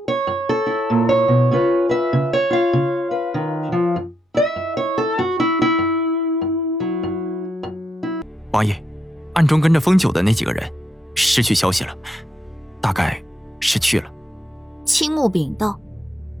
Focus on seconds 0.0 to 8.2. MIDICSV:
0, 0, Header, 1, 2, 480
1, 0, Start_track
1, 0, Tempo, 612870
1, 1180, Time_signature, 4, 2, 24, 8
1, 6438, End_track
2, 0, Start_track
2, 0, Title_t, "Steel-string acoustic guitar"
2, 0, Program_c, 0, 25
2, 0, Note_on_c, 0, 42, 75
2, 63, Note_on_c, 0, 73, 91
2, 179, Note_off_c, 0, 42, 0
2, 214, Note_on_c, 0, 42, 80
2, 386, Note_on_c, 0, 69, 93
2, 521, Note_on_c, 0, 64, 48
2, 660, Note_off_c, 0, 42, 0
2, 704, Note_on_c, 0, 46, 64
2, 844, Note_off_c, 0, 73, 0
2, 853, Note_on_c, 0, 73, 85
2, 863, Note_off_c, 0, 69, 0
2, 997, Note_off_c, 0, 46, 0
2, 1003, Note_on_c, 0, 47, 63
2, 1161, Note_off_c, 0, 64, 0
2, 1185, Note_off_c, 0, 47, 0
2, 1186, Note_on_c, 0, 49, 59
2, 1193, Note_on_c, 0, 61, 41
2, 1200, Note_on_c, 0, 65, 43
2, 1204, Note_on_c, 0, 71, 43
2, 1474, Note_off_c, 0, 71, 0
2, 1483, Note_on_c, 0, 71, 44
2, 1493, Note_off_c, 0, 73, 0
2, 1496, Note_on_c, 0, 76, 80
2, 1627, Note_off_c, 0, 49, 0
2, 1668, Note_on_c, 0, 49, 81
2, 1819, Note_off_c, 0, 76, 0
2, 1825, Note_off_c, 0, 71, 0
2, 1828, Note_on_c, 0, 73, 90
2, 1953, Note_off_c, 0, 65, 0
2, 1962, Note_on_c, 0, 65, 45
2, 1982, Note_on_c, 0, 77, 82
2, 2108, Note_off_c, 0, 49, 0
2, 2141, Note_on_c, 0, 49, 78
2, 2433, Note_off_c, 0, 73, 0
2, 2436, Note_on_c, 0, 71, 43
2, 2584, Note_off_c, 0, 49, 0
2, 2618, Note_on_c, 0, 51, 65
2, 2912, Note_off_c, 0, 51, 0
2, 2915, Note_on_c, 0, 53, 63
2, 3080, Note_off_c, 0, 71, 0
2, 3083, Note_off_c, 0, 65, 0
2, 3086, Note_off_c, 0, 61, 0
2, 3102, Note_off_c, 0, 53, 0
2, 3102, Note_off_c, 0, 77, 0
2, 3102, Note_on_c, 0, 42, 68
2, 3403, Note_on_c, 0, 64, 43
2, 3423, Note_on_c, 0, 76, 90
2, 3545, Note_off_c, 0, 42, 0
2, 3571, Note_on_c, 0, 42, 71
2, 3732, Note_off_c, 0, 76, 0
2, 3735, Note_on_c, 0, 73, 86
2, 3898, Note_off_c, 0, 73, 0
2, 3898, Note_on_c, 0, 69, 87
2, 4019, Note_off_c, 0, 42, 0
2, 4056, Note_on_c, 0, 42, 77
2, 4059, Note_off_c, 0, 64, 0
2, 4060, Note_off_c, 0, 69, 0
2, 4062, Note_on_c, 0, 66, 79
2, 4222, Note_off_c, 0, 66, 0
2, 4227, Note_on_c, 0, 64, 84
2, 4384, Note_off_c, 0, 64, 0
2, 4399, Note_on_c, 0, 64, 93
2, 4502, Note_off_c, 0, 42, 0
2, 4531, Note_on_c, 0, 42, 74
2, 4979, Note_off_c, 0, 42, 0
2, 5024, Note_on_c, 0, 42, 62
2, 5327, Note_on_c, 0, 54, 46
2, 5465, Note_off_c, 0, 42, 0
2, 5509, Note_on_c, 0, 42, 71
2, 5828, Note_off_c, 0, 64, 0
2, 5947, Note_off_c, 0, 42, 0
2, 5978, Note_on_c, 0, 42, 84
2, 6288, Note_on_c, 0, 64, 44
2, 6420, Note_off_c, 0, 42, 0
2, 6438, Note_off_c, 0, 54, 0
2, 6438, Note_off_c, 0, 64, 0
2, 6438, End_track
0, 0, End_of_file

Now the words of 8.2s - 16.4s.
王爷，暗中跟着风九的那几个人失去消息了，大概是去了。青木禀道。